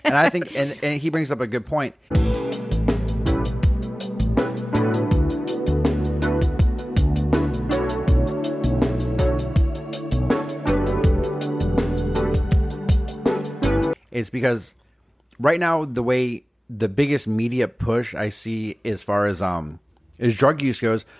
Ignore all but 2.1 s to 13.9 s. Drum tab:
CC |x---------------|----------------|----------------|----------------|
HH |xxxxxxxxxxxxxxxx|xxxxxxxxxxxxxxxx|xxxxxxxxxxxxxxxx|xxxxxxxxxxxxxxxx|
SD |----o-------o---|----o-------o---|----o-------o---|----o-------o---|
BD |o-----o-o-------|o------oo-o-----|o-----o-o-------|o------oo-o-----|